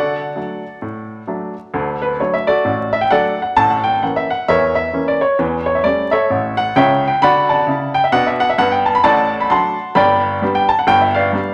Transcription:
upright piano
Already playing: D3 F#4 A4 D5 F#5
0.36 F#3 A3 D4
0.82 A2
1.27 F#3 A3 D4
1.74 D2 D3
2.02 B4
2.20 F#3 A3 D4 C#5
2.34 E5
2.47 F#4 A4 D5
2.65 A1 A2
2.93 E5
3.01 G5
3.10 F#3 A3 D4 A4 D5 F#5
3.42 F#5
3.57 A1 A2 A5
3.70 F#5
3.84 G5
4.03 E3 A#3 C#4 F#5
4.16 E5
4.30 F#5
4.48 E2 E3 A#4 C#5 E5
4.75 E5
4.93 E3 A#3 C#4
5.08 D5
5.21 C#5
5.39 E2 E3
5.66 C#5
5.75 E5
5.84 G3 A3 C#4 D5
6.11 A4 C#5 E5
6.30 A1 A2
6.57 F#5
6.76 C#2 C#3 C#5 E5 G5
7.08 G5
7.22 D3 F#4 D5 F#5 B5
7.49 D5 F#5 A5
7.67 C#3 E4
7.94 G5
8.04 E5
8.12 B2 D4 F#5
8.26 E5
8.40 F#5
8.49 E5
8.58 G2 B3 F#5
8.72 G5
8.86 A5
8.95 B5
9.04 A1 A2 D5 F#5 A5
9.40 B5
9.50 F#3 A3 D4 F#5 A5 C6
9.95 G1 G2 D5 G5 B5
10.42 G3 B3 D4
10.55 G5
10.69 A5
10.79 F#5
10.87 G1 G2 G5
11.01 E5
11.14 B4 D5 F5
11.32 G3 B3 D4

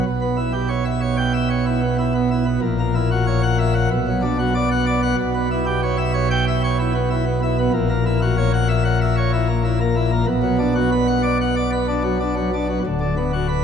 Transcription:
pipe organ
0.05 B1 B2
0.22 B3
0.37 E4
0.53 G4
0.69 C#5
0.85 E5
1.01 C#5
1.17 G5
1.33 E5
1.50 C#5
1.66 E4
1.82 B3
1.98 E4
2.15 B3
2.31 E4
2.46 B3
2.62 A#1 A#2
2.79 A#3
2.95 E4
3.11 F#4
3.27 C#5
3.43 F#5
3.59 E5
3.75 F#5
3.91 B1 B2
4.07 F#3
4.22 D4
4.39 F#4
4.55 D5
4.71 F#5
4.86 D5
5.02 F#5
5.18 B1 B2
5.34 B3
5.51 E4
5.66 G4
5.83 C#5
5.98 E5
6.14 C#5
6.31 G5
6.48 E5
6.64 C#5
6.79 E4
6.95 B3
7.10 E4
7.26 B3
7.43 E4
7.58 B3
7.73 A#1 A#2
7.89 A#3
8.06 E4
8.22 F#4
8.37 C#5
8.53 F#5
8.69 E5
8.85 F#5
9.01 E5
9.17 C#5
9.33 E4
9.49 A#3
9.64 E4
9.80 A#3
9.96 E4
10.12 A#3
10.27 B1 B2
10.43 F#3
10.59 D4
10.75 F#4
10.92 B4
11.07 F#5
11.23 D5
11.41 F#5
11.56 D5
11.72 B4
11.88 D4
12.04 F#3
12.20 D4
12.36 F#3
12.54 D4
12.70 F#3
12.86 D1 D2
13.00 D3
13.17 B3
13.33 F#4
13.48 B4

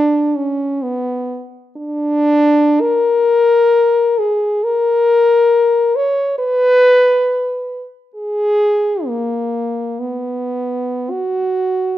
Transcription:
french horn
Already playing: D4
0.36 C#4
0.83 B3
1.77 D4
2.81 A#4
4.18 G#4
4.64 A#4
5.96 C#5
6.38 B4
8.15 G#4
9.06 A#3
10.00 B3
11.10 F#4

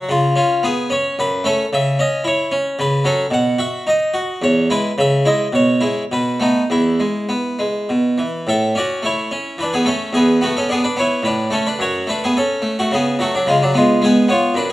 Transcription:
harpsichord
0.09 C#3 F4
0.36 C#4 F4
0.63 B3 G#4
0.90 C#4 C#5
1.19 F#2 B4
1.44 A3 C#4 A4
1.73 C#3 E5
1.99 C#4 D#5
2.24 E4 C#5
2.52 C#4
2.79 C#3 B4
3.05 F#3 C#4 A4
3.31 B2 F#5
3.58 F#4 E5
3.87 D#4 D#5
4.14 F#4
4.42 E2 C#5
4.70 G#3 E4 B4
4.98 C#3 E5
5.25 G#3 E4 D#5
5.53 B2 C#5
5.81 G#3 E4
6.12 B2 B4
6.40 A3 B3 D#4
6.70 E2 E4
7.00 G#3
7.29 B3
7.59 G#3
7.89 B2
8.18 E3
8.47 A2 A4 E5
8.75 C#4 F#4 D5
9.02 A3 E4 C#5
9.31 C#4
9.58 E3 D4 B4
9.73 B3 G#4
9.85 A3 C#4 A4
10.13 E2 B3 G#4
10.41 A3 B3 F#4
10.57 C#4 A4
10.69 B3 D4 G#4
10.84 D4 B4
10.97 B3 E4 C#5
11.23 A2 D4 B4
11.51 A3 C#4 A4
11.67 D4 B4
11.79 F#2 F#4 C#5
12.07 A3 D4 B4
12.24 B3 G#4
12.37 C#4 A4
12.62 A3
12.79 A3 F#4
12.91 C#3 B3 G#4
13.19 F#3 A3 F#4
13.35 F#3 D4
13.47 C#3 G#3 F4
13.62 F#3 D4
13.74 G#3 B3 F4
14.02 G#3 B3 G#4
14.28 B3 F4 C#5
14.54 F#2 D4 B4

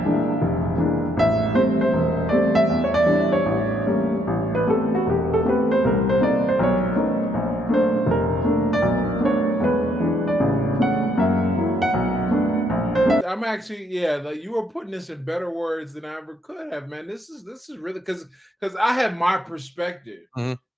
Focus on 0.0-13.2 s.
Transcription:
grand piano
Already playing: E5
0.05 E3 G#3 A#3 D4
0.42 F1
0.78 E3 G#3 A#3 D4
1.17 A1 E5
1.54 G3 A3 C4 C5
1.81 C5
1.93 E1
2.29 G3 A3 C4 D5
2.55 E5
2.70 E2
2.84 C#5
2.94 D5
3.06 E3 G3 D4
3.32 C#5
3.46 A1
3.86 G3 A3 A#3 C#4
4.27 A1
4.55 B4
4.67 A3 B3 C4 G4 A4
4.95 F#4
5.06 E1 G4
5.34 A4
5.45 A3 B3 C4 G4 B4
5.71 C5
5.85 C2 A#4
6.09 C5
6.20 A#3 C4 D#4 D5
6.48 C5
6.59 B1 C#5
6.96 A3 B3 C#4 D#4
7.34 A#1
7.69 A3 A#3 D4
7.74 C5
8.06 F1
8.11 A#4
8.44 A3 A#3 D4
8.73 D5
8.82 B1
9.20 A3 B3 D4
9.25 C#5
9.60 E2 G#3 B4
10.00 E3 G#3 D4
10.28 D5
10.40 A1 C#3
10.79 G#3 A3 C#4 F#5
11.17 F#2 A#3 E5
11.56 F#3 A#3 E4
11.82 F#5
11.94 B1
12.31 A3 B3 D4
12.70 A#1
12.95 C5
13.06 G#3 A#3 C4 D4
13.10 E5

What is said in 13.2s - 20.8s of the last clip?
I'm actually yeah, like you were putting this in better words than I ever could have, man. This is this is really because because I have my perspective, Mhm.